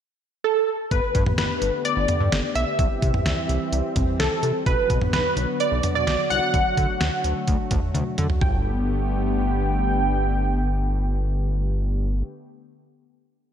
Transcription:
0.44 0.93 A4 medium
0.91 1.01 G1 loud
0.91 2.77 D3 medium
0.91 2.77 A3 medium
0.91 2.77 B3 medium
0.91 4.63 G4 medium
0.91 1.35 B4 medium
0.91 kick loud
0.91 closed hi-hat medium
1.15 1.24 G2 loud
1.15 kick medium
1.15 closed hi-hat medium
1.26 mid tom medium
1.38 1.48 G1 loud
1.38 1.82 B4 medium
1.38 snare loud
1.38 closed hi-hat medium
1.62 1.71 G1 medium
1.62 closed hi-hat medium
1.85 2.58 D5 loud
1.85 closed hi-hat medium
1.97 2.06 G1 medium
2.08 closed hi-hat medium
2.08 mid tom medium
2.20 2.30 G2 medium
2.32 2.41 G1 loud
2.32 snare loud
2.32 closed hi-hat medium
2.55 2.65 B1 loud
2.55 4.24 E5 loud
2.55 closed hi-hat medium
2.79 2.88 C2 loud
2.79 4.64 E3 medium
2.79 4.64 G3 medium
2.79 4.64 C4 medium
2.79 kick loud
2.79 closed hi-hat medium
3.02 3.12 C3 medium
3.02 kick medium
3.02 closed hi-hat medium
3.14 mid tom medium
3.26 3.35 C2 loud
3.26 snare loud
3.26 closed hi-hat medium
3.49 3.58 C2 loud
3.49 closed hi-hat medium
3.72 3.82 C2 loud
3.72 closed hi-hat medium
3.96 4.05 C2 loud
3.96 kick medium
3.96 closed hi-hat medium
3.96 mid tom medium
4.19 4.29 C2 loud
4.19 4.63 A4 medium
4.19 snare loud
4.19 closed hi-hat medium
4.43 4.52 C3 medium
4.43 closed hi-hat medium
4.66 4.76 B1 loud
4.66 8.38 D3 medium
4.66 8.38 F#3 medium
4.66 6.52 B3 medium
4.66 8.38 F#4 medium
4.66 5.12 B4 loud
4.66 kick loud
4.66 closed hi-hat medium
4.90 4.99 B2 loud
4.90 kick medium
4.90 closed hi-hat medium
5.02 mid tom medium
5.13 5.22 B1 loud
5.13 5.62 B4 loud
5.13 snare loud
5.13 closed hi-hat medium
5.37 5.46 B1 medium
5.37 closed hi-hat medium
5.60 5.94 D5 loud
5.60 closed hi-hat medium
5.72 5.81 B1 medium
5.83 closed hi-hat medium
5.83 mid tom medium
5.95 6.04 B2 loud
5.95 6.06 D5 loud
6.07 6.16 B1 loud
6.07 6.29 D5 loud
6.07 snare loud
6.07 closed hi-hat medium
6.30 6.40 C2 medium
6.30 7.90 F#5 loud
6.30 closed hi-hat medium
6.54 6.63 D2 medium
6.54 8.40 A3 medium
6.54 kick loud
6.54 closed hi-hat medium
6.77 6.87 D3 loud
6.77 kick medium
6.77 closed hi-hat medium
7.01 7.10 D2 loud
7.01 snare loud
7.01 closed hi-hat medium
7.24 7.34 D2 loud
7.24 closed hi-hat medium
7.48 7.57 D2 loud
7.48 kick medium
7.48 closed hi-hat medium
7.71 7.80 D2 loud
7.71 kick medium
7.71 closed hi-hat medium
7.71 mid tom medium
7.95 8.04 D2 loud
7.95 closed hi-hat medium
7.95 high tom medium
8.18 8.27 D3 loud
8.18 closed hi-hat medium
8.18 mid tom medium
8.30 floor tom medium
8.41 12.23 G1 medium
8.41 12.23 D3 medium
8.41 12.23 A3 medium
8.41 12.23 B3 medium
8.41 12.23 G4 medium
8.41 12.23 G5 loud
8.41 kick loud
8.41 floor tom loud

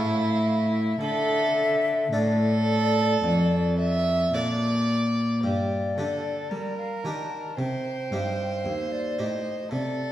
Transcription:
0.00 0.97 A2 medium
0.00 0.99 A2 medium
0.00 0.97 C#4 soft
0.00 1.00 E4 medium
0.00 0.97 A4 soft
0.07 0.16 E5 medium
0.15 0.24 F5 medium
0.22 0.32 E5 medium
0.30 0.42 F5 medium
0.40 0.49 E5 medium
0.48 0.58 F5 medium
0.56 1.00 E5 medium
1.01 2.09 D3 medium
1.01 2.11 D3 medium
1.01 2.00 A4 medium
1.01 2.15 E5 loud
2.13 3.21 A2 medium
2.13 3.19 A2 medium
2.13 2.93 D4 soft
2.13 3.74 A4 medium
2.13 2.93 A4 soft
2.13 4.34 D5 medium
3.23 4.31 F2 medium
3.23 4.30 F2 medium
3.79 4.35 E5 medium
4.33 5.41 A#2 medium
4.33 5.40 A#2 medium
4.33 5.13 D4 soft
4.33 5.14 A4 soft
4.33 5.43 D5 medium
5.43 5.93 G2 soft
5.43 5.94 G2 medium
5.43 5.93 G4 medium
5.43 6.74 D5 medium
5.97 6.47 D3 medium
5.97 6.47 D3 soft
5.97 6.75 D4 soft
5.97 6.76 G4 soft
5.97 6.52 A4 medium
6.51 7.01 G3 medium
6.51 7.01 G3 soft
6.51 7.58 A#4 medium
6.78 7.04 F5 medium
7.04 7.54 D#3 medium
7.04 7.54 D#3 soft
7.04 7.44 D4 soft
7.04 7.44 G4 soft
7.04 7.59 A5 medium
7.58 8.08 C3 medium
7.58 8.08 C3 soft
7.58 9.68 C5 medium
7.58 8.65 G5 medium
8.11 8.61 G2 medium
8.11 8.61 G2 soft
8.11 8.89 D#4 soft
8.11 8.90 G4 soft
8.64 9.14 D#2 medium
8.64 9.15 D#2 soft
8.64 8.93 F5 medium
8.92 9.21 D5 medium
9.19 9.68 A2 soft
9.19 9.68 A2 medium
9.19 9.57 D#4 soft
9.19 9.57 G4 soft
9.19 9.71 D#5 medium
9.71 10.12 C3 soft
9.71 10.12 C3 medium
9.71 10.12 A4 medium
9.71 10.12 D5 medium

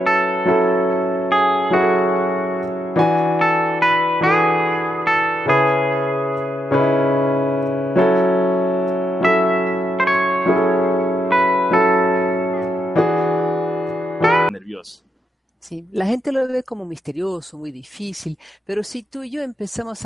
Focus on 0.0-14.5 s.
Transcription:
0.00 0.45 F#3 medium
0.00 0.47 C#4 medium
0.00 0.48 E4 medium
0.00 0.10 B4 medium
0.06 1.31 A4 medium
0.45 1.33 F#3 medium
0.45 1.34 C#4 medium
0.45 1.34 E4 medium
0.45 1.35 A4 medium
1.32 1.74 G#4 medium
1.71 2.58 F#3 medium
1.71 2.59 C#4 medium
1.71 2.59 E4 medium
1.71 2.62 F#4 medium
1.71 1.79 G#4 medium
1.80 2.63 A4 medium
2.96 3.83 E3 medium
2.96 3.84 D4 medium
2.96 3.85 F#4 medium
2.96 3.85 G#5 medium
3.41 3.78 A4 medium
3.82 4.23 B4 medium
4.21 5.08 E3 medium
4.21 5.09 D4 medium
4.21 5.10 F#4 medium
4.21 5.07 G#4 medium
4.21 4.29 A4 medium
4.30 5.13 B4 medium
5.07 5.49 A4 medium
5.46 6.33 C#3 medium
5.46 6.34 C#4 medium
5.46 6.34 E4 medium
5.46 7.11 G#4 medium
5.46 6.35 B4 medium
6.71 7.58 C#3 medium
6.71 7.59 C#4 medium
6.71 6.79 D#4 soft
6.71 7.60 B4 medium
6.79 7.63 E4 medium
7.96 8.83 F#3 medium
7.96 8.84 C#4 medium
7.96 8.85 E4 medium
7.96 8.85 A4 medium
9.21 10.08 F#3 medium
9.21 10.09 C#4 medium
9.21 10.09 E4 medium
9.21 10.10 A4 medium
9.21 9.99 E5 medium
10.00 10.06 C5 medium
10.07 11.31 C#5 medium
10.46 11.33 F#3 medium
10.46 11.34 C#4 medium
10.46 11.35 E4 medium
10.46 10.54 G#4 medium
10.56 11.38 A4 medium
11.32 11.74 B4 medium
11.71 12.58 F#3 medium
11.71 12.59 C#4 medium
11.71 12.59 E4 medium
11.71 12.62 A4 medium
11.71 12.60 A4 medium
12.96 13.83 E3 medium
12.96 13.84 D4 medium
12.96 13.84 F#4 medium
12.96 13.85 G#4 medium
14.20 14.49 E3 medium
14.20 14.49 D4 medium
14.20 14.49 F#4 medium
14.20 14.49 G#4 medium
14.20 14.49 B4 medium

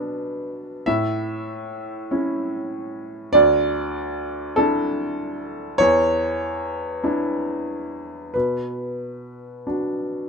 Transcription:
0.00 0.82 B2 medium
0.00 0.82 B3 soft
0.00 0.82 D4 soft
0.00 0.87 B4 medium
0.86 3.31 A2 medium
0.86 3.34 E5 medium
2.11 3.31 C#4 soft
2.11 3.31 E4 soft
3.33 5.76 D2 medium
3.33 4.56 D5 loud
4.56 5.76 D4 medium
4.56 5.76 E4 medium
4.56 5.79 A4 medium
5.78 8.30 E2 medium
5.78 8.33 C#5 loud
7.04 8.30 D4 soft
7.04 8.30 E4 medium
8.34 10.29 B2 soft
8.34 9.65 B4 medium
9.67 10.29 D4 soft
9.67 10.29 F#4 soft

